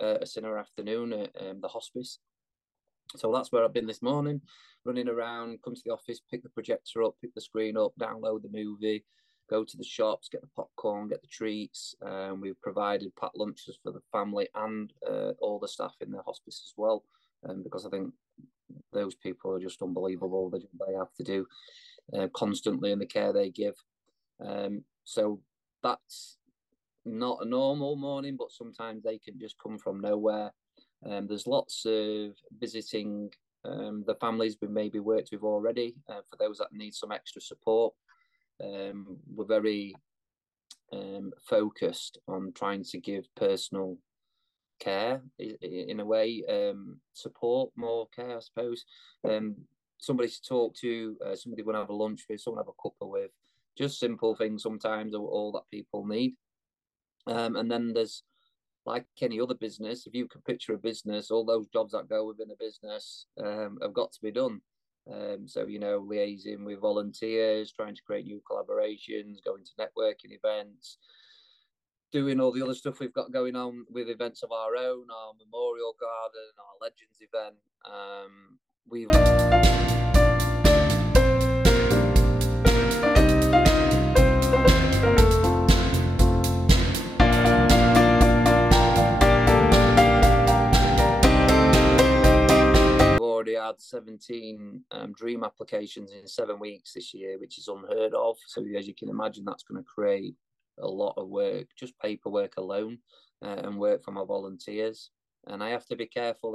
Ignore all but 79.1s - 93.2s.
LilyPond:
<<
  \new Staff \with { instrumentName = "Grand piano" } { \time 4/4 \key bes \major \tempo 4 = 119 << { d''8. <f' f''>4~ <f' f''>16 <d' d''>4 <d' d''>4 | <c' c''>4 <bes bes'>4 r4 <bes bes'>8. <d' d''>16 | ees''8. <f' f''>16 <ees' ees''>4 <c' c''>8. <c' c''>16 <c' c''>8. <bes bes'>16 | <a a'>2 r2 |
r2. <g'' bes''>8 <d'' f''>8~ | <d'' f''>8 r2 <f'' g'' bes''>8 g''8 <bes' d'' bes''>8~ | <bes' d'' bes''>8 r2. r8 | } \\ { r1 | r1 | r1 | r1 |
<bes d' f' d''>8 <bes d' f' d''>8 <bes d' f' f''>8 <bes d' f' d''>8 <bes d' f' d''>8 <bes d' f' d''>8 r4 | <bes d' g' d''>8 <bes d' g' a'>8 <bes d' g' d''>8 <bes d' g' f''>8 <bes d' g' f''>8 r4. | <c' ees' g' ees''>8 <c' ees' g' a'>8 <c' ees' g' ees''>8 <c' ees' g' c''>8 <c' ees' g' ees''>8 <c' ees' g' ees''>8 <c' ees' g' ees''>8 <c' ees' g' ees''>8 | } >> }
  \new Staff \with { instrumentName = "Grand piano" } { \time 4/4 \key bes \major <f bes d'>4. r2 r8 | r4. <g bes d'>2~ <g bes d'>8 | <g c' ees'>1 | r8 <a c' f'>4. <a c' f'>8 r4. |
<bes, f>4. r2 r8 | bes,4. r2 r8 | <c g>4. r2 r8 | }
  \new Staff \with { instrumentName = "Steel-string acoustic guitar" } { \time 4/4 \key bes \major r1 | r1 | r1 | r1 |
r1 | r1 | d'8 c'8 bes8 c'16 r8. c'16 r4 r16 | }
  \new Staff \with { instrumentName = "Tonewheel organ" } { \time 4/4 \key bes \major r1 | r1 | r1 | r1 |
<f f'>1 | <g g'>1~ | <g g'>1 | }
  \new Staff \with { instrumentName = "Tonewheel organ" } { \clef bass \time 4/4 \key bes \major r1 | r1 | r1 | r1 |
<d bes>1~ | <d bes>1 | <ees c'>1 | }
  \new Staff \with { instrumentName = "Fingered electric bass" } { \clef bass \time 4/4 \key bes \major bes,,4. bes,,8 bes,,4 d,8 a,,8 | bes,,4. bes,,8 bes,,4. r8 | c,4. c,8 c,4 ees,8 g,,8 | f,,4. f,,8 f,,4. r8 |
bes,,8. c,16 bes,,4 bes,,4. a,,8 | bes,,8. d,16 bes,,4 bes,,2 | c,8. d,16 c,4 c,4. g,,8 | }
  \new DrumStaff \with { instrumentName = "Drums" } \drummode { \time 4/4 <hh bd>16 hh16 hh8 <hh bd sn>8 hh8 <hh bd>8 hh8 <hh bd sn>8 hh8 | <hh bd>8 hh8 <hh bd sn>8 hh8 <hh bd>8 hh8 <hh bd sn>8 hh8 | <hh bd>16 hh16 hh8 <hh bd sn>8 hh8 <hh bd>8 hh8 <hh bd sn>8 hh8 | <hh bd>16 hh16 hh8 <hh bd sn>8 hh8 <hh bd>8 hh8 <hh bd sn>8 hh8 |
<cymc bd>16 hh16 hh8 <hh bd sn>8 hh8 <hh bd>8 hh8 <hh bd sn>8 hh8 | <hh bd>8 <hh tomfh>8 <hh bd sn>8 <hh tomfh>8 <hh bd>8 hh8 <hh bd sn>8 <hh tomfh>8 | <hh bd>8 <hh tomfh>8 <hh bd sn>8 <hh tomfh>8 <hh bd>8 hh8 <hh bd sn>8 <hh tomfh>8 | }
>>